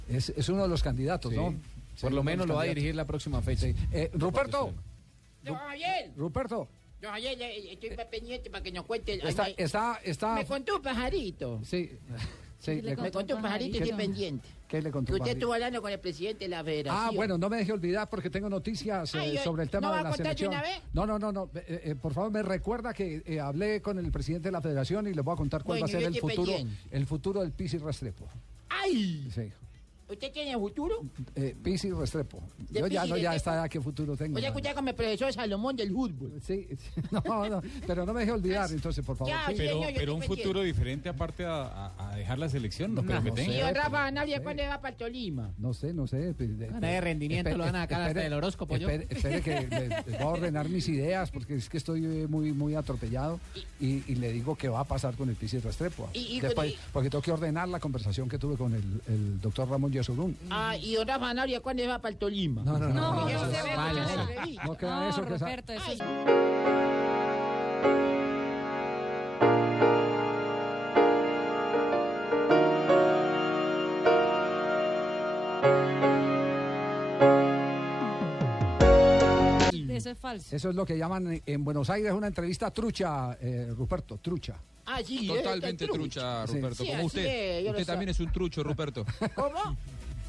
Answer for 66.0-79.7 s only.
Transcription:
66.00 66.28 C#3 medium
66.00 66.18 G#3 medium
66.00 66.18 C#4 medium
66.00 66.19 F4 medium
66.00 66.24 F4 medium
66.00 66.23 G#4 medium
66.00 66.23 C#5 medium
66.00 66.23 G#5 medium
66.06 66.28 G#3 soft
66.06 66.27 C#4 medium
66.06 66.26 F4 medium
66.26 69.37 C#3 medium
66.26 72.46 G#3 medium
66.26 75.60 A#3 medium
66.26 66.63 C#4 medium
66.26 69.37 F#4 medium
66.26 66.63 F#4 medium
66.26 72.46 G#4 medium
66.26 66.64 G#4 medium
66.26 66.65 A#4 medium
66.64 67.77 C#4 medium
66.64 67.77 F#4 medium
66.64 67.78 G#4 medium
66.64 67.78 C#5 medium
67.83 69.32 C#4 medium
67.83 69.32 F#4 medium
67.83 69.32 G#4 medium
67.83 69.33 C#5 medium
69.40 70.53 A#2 medium
69.40 72.47 D3 medium
69.40 69.77 D4 medium
69.40 69.77 F4 medium
69.40 69.78 G#4 medium
69.40 69.78 A#4 medium
69.40 75.60 F5 medium
69.80 70.90 D4 medium
69.80 70.90 F4 medium
69.80 70.90 G#4 medium
69.80 70.91 A#4 medium
70.95 71.34 D4 medium
70.95 71.34 F4 medium
70.95 71.34 G#4 medium
70.95 71.34 A#4 medium
71.73 71.92 D4 medium
71.73 71.91 A#4 medium
71.92 72.29 F4 medium
71.92 72.29 D5 medium
72.31 72.68 D4 medium
72.31 72.49 A#4 medium
72.49 75.60 D#3 medium
72.49 73.63 D#3 medium
72.49 75.61 F#3 medium
72.49 77.17 D#4 medium
72.49 72.86 D#4 medium
72.49 72.87 F4 medium
72.49 72.87 F#4 medium
72.49 72.88 A#4 medium
72.88 74.00 D#4 medium
72.88 74.01 F4 medium
72.88 74.01 F#4 medium
72.88 74.01 C#5 medium
74.05 75.55 D#4 medium
74.05 75.55 F4 medium
74.05 75.55 F#4 medium
74.05 75.56 A#4 loud
75.62 76.78 C#3 medium
75.62 79.70 C#3 medium
75.62 77.20 F#3 medium
75.62 78.78 G#3 medium
75.62 76.00 C#4 medium
75.62 76.00 F#4 medium
75.62 76.01 G#4 medium
75.62 78.78 G#4 medium
75.62 76.01 C#5 medium
76.02 77.15 C#4 medium
76.02 77.15 F#4 medium
76.02 77.15 G#4 medium
76.02 77.15 C#5 medium
77.20 78.37 C#3 medium
77.20 78.79 F3 medium
77.20 78.72 C#4 medium
77.20 78.72 F4 medium
77.20 78.79 F4 medium
77.20 78.73 G#4 medium
77.20 78.73 C#5 medium
78.01 high tom medium
78.21 mid tom medium
78.41 mid tom medium
78.61 floor tom medium
78.79 79.36 F#1 loud
78.79 79.20 F#2 medium
78.79 79.20 C#3 medium
78.79 79.17 F#3 medium
78.79 79.70 F#3 medium
78.79 79.19 A#3 loud
78.79 79.70 A#3 medium
78.79 79.18 C#4 medium
78.79 79.20 C#4 medium
78.79 79.18 F#4 medium
78.79 79.70 F#4 medium
78.79 79.21 F#4 medium
78.79 79.70 A#4 medium
78.79 79.19 A#4 medium
78.79 79.19 C#5 medium
78.79 79.56 F#5 medium
78.79 kick loud
78.79 ride medium
79.19 79.39 F#3 medium
79.19 79.39 A#3 medium
79.19 79.70 C#4 medium
79.19 79.39 C#4 medium
79.19 79.70 F#4 medium
79.19 79.37 F#4 medium
79.19 79.70 A#4 medium
79.19 79.70 C#5 medium
79.19 ride medium
79.38 79.70 F#1 medium
79.38 79.58 F#3 soft
79.38 79.59 A#3 soft
79.38 79.59 C#4 medium
79.38 79.59 F#4 medium
79.59 79.70 F#2 medium
79.59 79.70 C#3 medium
79.59 79.70 F#3 medium
79.59 79.70 A#3 medium
79.59 79.70 C#4 medium
79.59 79.70 F#4 loud
79.59 79.70 A#5 loud
79.59 snare loud
79.59 ride medium

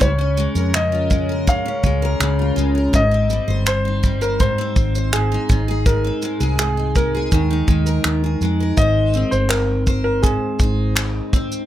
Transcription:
0.00 0.46 C#2 loud
0.00 0.73 C#3 medium
0.00 0.77 C#5 medium
0.00 kick loud
0.00 shaker medium
0.18 1.64 C#4 soft
0.37 1.10 G#3 medium
0.37 shaker soft
0.55 1.61 F2 medium
0.55 1.28 A#4 medium
0.55 shaker soft
0.74 1.46 C#3 medium
0.74 1.50 D#5 medium
0.74 finger snap medium
0.74 shaker medium
0.92 2.38 F4 medium
1.10 1.83 G#3 medium
1.10 kick medium
1.10 shaker soft
1.29 2.01 A#4 medium
1.47 2.19 C#3 medium
1.47 2.54 F5 medium
1.47 kick medium
1.47 shaker medium
1.66 3.01 C#4 medium
1.84 2.14 C#2 medium
1.84 2.56 G#3 medium
1.84 kick medium
1.84 shaker soft
2.02 2.74 A#4 medium
2.20 2.50 C#2 medium
2.20 3.01 C#3 medium
2.20 finger snap medium
2.20 shaker medium
2.39 3.01 F4 medium
2.56 2.87 C#2 medium
2.56 3.30 G#3 medium
2.56 shaker soft
2.75 3.01 A#4 medium
2.93 3.38 G#1 medium
2.93 3.66 G#2 medium
2.93 3.70 D#5 medium
2.93 kick loud
2.93 shaker medium
3.11 4.58 C4 soft
3.30 4.02 G3 medium
3.30 shaker soft
3.48 4.54 G1 medium
3.48 4.21 C5 medium
3.66 4.23 C5 medium
3.66 finger snap medium
3.66 shaker medium
3.85 5.31 D#4 medium
4.03 4.76 G3 medium
4.03 kick medium
4.03 shaker soft
4.21 4.40 A#4 medium
4.21 4.95 C5 medium
4.21 shaker soft
4.40 5.12 G#2 medium
4.40 5.15 C5 medium
4.40 kick medium
4.40 shaker medium
4.58 5.57 C4 medium
4.76 5.36 G#1 medium
4.76 kick medium
4.76 shaker soft
4.95 5.57 C5 medium
4.95 shaker soft
5.13 5.48 G#2 medium
5.13 5.82 G#4 medium
5.13 finger snap medium
5.13 shaker medium
5.32 6.77 D#4 medium
5.49 6.10 G#1 medium
5.49 5.85 G#2 medium
5.49 kick medium
5.49 shaker soft
5.68 6.40 G#4 medium
5.86 6.58 G#2 medium
5.86 6.61 A#4 medium
5.86 kick loud
5.86 shaker medium
6.04 7.39 C4 soft
6.22 6.96 G#3 medium
6.22 shaker soft
6.40 7.28 C2 medium
6.40 7.14 G#4 medium
6.40 shaker soft
6.59 7.40 G#2 medium
6.59 6.97 G#4 medium
6.59 finger snap medium
6.59 shaker medium
6.77 7.51 D#4 soft
6.95 7.68 G#3 medium
6.95 8.38 A#4 medium
6.95 kick medium
6.95 shaker soft
7.15 7.86 G#4 medium
7.32 7.62 D#2 loud
7.32 8.04 D#3 medium
7.32 kick medium
7.32 shaker medium
7.51 9.14 D#4 medium
7.68 7.98 D#2 medium
7.68 8.42 G#3 medium
7.68 kick medium
7.68 shaker soft
7.86 8.59 A#4 soft
7.86 shaker soft
8.04 8.35 D#2 medium
8.04 11.55 D#3 medium
8.04 finger snap loud
8.04 shaker medium
8.24 10.61 G#4 medium
8.41 8.71 F2 medium
8.41 11.66 G#3 medium
8.41 shaker soft
8.60 8.79 A#4 medium
8.77 9.22 G#1 loud
8.77 9.86 C5 medium
8.77 9.28 D#5 medium
8.77 kick loud
8.77 shaker medium
9.13 11.32 C4 medium
9.13 shaker soft
9.31 10.38 G1 medium
9.31 9.51 C5 medium
9.31 shaker soft
9.50 10.01 A#4 medium
9.50 finger snap medium
9.50 clap medium
9.50 shaker medium
9.87 11.66 C5 medium
9.87 kick medium
9.87 shaker soft
10.04 10.22 A#4 medium
10.22 11.66 G#2 medium
10.22 11.28 G#4 medium
10.22 kick medium
10.22 shaker medium
10.59 11.19 G#1 medium
10.59 11.66 D#4 medium
10.59 kick medium
10.59 shaker soft
10.96 finger snap loud
10.96 clap medium
10.96 shaker medium
11.33 11.66 C4 medium
11.33 kick medium
11.33 shaker soft
11.52 shaker medium

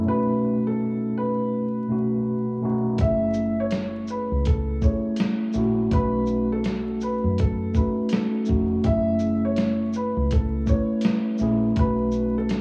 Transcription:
0.05 1.15 B2 medium
0.05 1.16 A3 medium
0.05 1.16 C#4 medium
0.05 1.16 D#4 medium
0.05 1.17 F#4 medium
0.05 0.63 B4 medium
0.67 1.14 A4 medium
1.18 2.96 B4 medium
1.88 2.47 B2 medium
1.88 2.48 A3 medium
1.88 2.48 C#4 medium
1.88 2.49 D#4 medium
1.88 2.49 F#4 medium
2.61 2.91 B2 medium
2.61 2.92 A3 medium
2.61 2.92 C#4 medium
2.61 2.93 D#4 medium
2.61 2.93 F#4 loud
2.98 4.27 F#1 medium
2.98 3.07 G#3 medium
2.98 4.09 C#4 medium
2.98 4.09 E4 medium
2.98 3.55 E5 medium
2.98 kick loud
2.98 closed hi-hat medium
3.02 4.11 A3 medium
3.02 4.10 G#4 medium
3.34 shaker soft
3.60 4.07 C#5 medium
3.71 snare loud
3.71 closed hi-hat medium
4.08 4.46 B4 medium
4.08 shaker soft
4.32 4.95 C#2 medium
4.45 4.79 A4 medium
4.45 kick medium
4.45 closed hi-hat medium
4.81 5.40 A3 medium
4.81 5.41 C#4 medium
4.81 5.42 E4 medium
4.81 5.42 G#4 medium
4.81 5.16 C#5 medium
4.81 kick medium
4.81 shaker soft
5.16 snare loud
5.16 closed hi-hat medium
5.53 5.87 A#1 medium
5.53 5.84 A3 medium
5.53 5.84 C#4 medium
5.53 5.85 E4 medium
5.53 shaker soft
5.57 5.86 F#4 medium
5.91 7.20 B1 medium
5.91 7.00 A3 medium
5.91 7.01 C#4 medium
5.91 7.02 D#4 medium
5.91 7.02 F#4 medium
5.91 6.48 B4 medium
5.91 kick loud
5.91 closed hi-hat medium
6.26 shaker soft
6.52 6.99 A4 medium
6.64 snare loud
6.64 closed hi-hat medium
7.01 7.35 B4 medium
7.01 shaker soft
7.24 7.87 F#2 medium
7.38 7.75 A4 medium
7.38 kick medium
7.38 closed hi-hat medium
7.74 8.33 A3 medium
7.74 8.34 C#4 medium
7.74 8.34 D#4 medium
7.74 8.35 F#4 medium
7.74 8.08 B4 medium
7.74 kick medium
7.74 shaker soft
8.09 8.45 A4 medium
8.09 snare loud
8.09 closed hi-hat medium
8.45 8.80 F1 medium
8.45 8.76 A3 medium
8.45 8.77 C#4 medium
8.45 8.78 D#4 medium
8.45 kick medium
8.45 shaker soft
8.50 8.78 F#4 medium
8.83 10.13 F#1 loud
8.83 9.93 A3 medium
8.83 9.94 C#4 medium
8.83 9.94 E4 medium
8.83 9.95 G#4 medium
8.83 9.41 E5 medium
8.83 kick loud
8.83 closed hi-hat medium
9.19 shaker soft
9.45 9.92 C#5 medium
9.56 snare medium
9.56 closed hi-hat medium
9.93 10.28 B4 medium
9.93 shaker soft
10.17 10.80 C#2 medium
10.31 10.65 A4 medium
10.31 kick medium
10.31 closed hi-hat medium
10.66 11.25 A3 medium
10.66 11.26 C#4 medium
10.66 11.26 E4 medium
10.66 11.27 B4 medium
10.66 11.01 C#5 medium
10.66 kick medium
10.66 shaker soft
11.01 snare loud
11.01 closed hi-hat medium
11.38 11.72 A#1 medium
11.38 11.69 A3 medium
11.38 11.70 C#4 medium
11.38 11.71 E4 medium
11.38 shaker soft
11.43 11.71 G#4 loud
11.76 12.60 B1 medium
11.76 12.60 A3 medium
11.76 12.60 C#4 medium
11.76 12.60 D#4 medium
11.76 12.60 F#4 medium
11.76 12.34 B4 medium
11.76 kick loud
11.76 closed hi-hat medium
12.12 shaker soft
12.38 12.60 A4 medium
12.49 snare loud
12.49 closed hi-hat medium

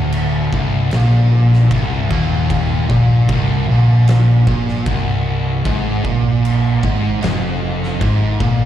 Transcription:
0.00 0.50 D1 loud
0.00 0.52 D2 loud
0.12 crash medium
0.52 0.90 C1 medium
0.52 0.91 C2 medium
0.52 kick loud
0.91 1.68 A#1 loud
0.91 1.69 A#2 loud
0.91 snare loud
0.91 crash medium
1.53 snare soft
1.70 2.08 C1 loud
1.70 2.08 C2 loud
1.70 kick loud
1.70 crash medium
2.09 2.86 D#1 medium
2.09 2.88 D#2 loud
2.09 kick loud
2.50 kick loud
2.50 crash medium
2.88 3.26 A#1 loud
2.88 3.27 A#2 loud
2.88 kick loud
3.27 3.66 C1 loud
3.27 3.67 C2 loud
3.27 kick loud
3.27 crash medium
3.32 3.69 C2 loud
3.67 4.43 A#1 loud
3.67 4.46 A#2 medium
3.71 4.46 A#2 loud
4.08 snare loud
4.08 crash medium
4.47 4.84 A#1 loud
4.47 4.86 A#2 loud
4.47 kick loud
4.69 snare soft
4.86 5.61 C1 loud
4.86 5.64 C2 loud
4.86 kick loud
4.86 crash medium
5.65 6.02 G#1 medium
5.65 6.04 G#2 loud
5.65 kick loud
5.65 crash medium
6.04 6.79 A#1 loud
6.04 6.82 A#2 loud
6.04 kick loud
6.45 crash medium
6.83 7.20 G#1 medium
6.83 7.22 G#2 loud
6.83 kick loud
7.22 7.97 F1 medium
7.22 8.01 F2 loud
7.22 snare loud
7.22 crash medium
7.83 snare soft
8.01 8.38 G#1 loud
8.01 8.40 G#2 loud
8.01 kick loud
8.01 crash medium
8.40 8.66 A#1 medium
8.40 8.66 A#2 loud
8.40 kick loud

